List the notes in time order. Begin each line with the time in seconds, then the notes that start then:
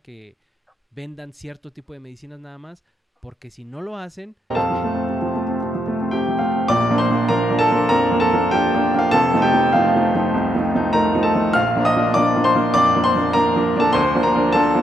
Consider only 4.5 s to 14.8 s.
4.55 F2 A4 F5 A5
4.70 F3
4.84 A3
4.95 C4
5.10 C3
5.22 F3
5.36 A3
5.49 C4
5.62 C3
5.75 F3
5.88 A3
6.01 C4
6.11 C3 G4 G5
6.28 F3
6.39 A3 F4 F5
6.55 C4
6.68 A#1 A#2 D5 D6
6.90 F3 A#3 D4
6.98 C5 C6
7.10 F3 A#3 D4
7.29 F3 A#3 D4 A#4 A#5
7.50 F3 A#3 D4
7.59 A4 A5
7.71 F3 A#3 D4
7.89 F2 A#4 A#5
8.12 F3 A#3 D4
8.20 A4 A5
8.33 F3 A#3 D4
8.51 F3 A#3 D4 G4 G5
8.74 F3 A#3 D4
8.94 F3 A#3 D4
8.99 F4 F5
9.11 F1 F2 A4 A5
9.34 F3 A3 D#4
9.42 G4 G5
9.53 F3 A3 D#4
9.73 F3 A3 D#4 F4 F5
9.96 F3 A3 D#4
10.15 F3 A3 D#4
10.34 C2
10.55 F3 A3 D#4
10.75 F3 A3 D#4
10.93 F3 A3 D#4 A#4 A#5
11.15 F3 A3 D#4
11.23 A4 A5
11.35 F3 A3 D#4
11.53 A#1 F5 F6
11.76 F3 A#3 D4
11.85 D#5 D#6
11.96 F3 A#3 D4
12.14 F3 A#3 D4 D5 D6
12.36 F3 A#3 D4
12.44 C5 C6
12.55 F3 A#3 D4
12.74 F2 D5 D6
12.96 F3 A#3 D4
13.04 C5 C6
13.15 F3 A#3 D4
13.33 F3 A#3 D4 A#4 A#5
13.56 F3 A#3 D4
13.76 F3 A#3 D4
13.80 A4 A5
13.93 D2 C5 C6
14.15 F3 A#3 D4
14.23 A#4 A#5
14.35 F3 A#3 D4
14.52 F3 A#3 D4 A4 A5
14.75 F3 A#3 D4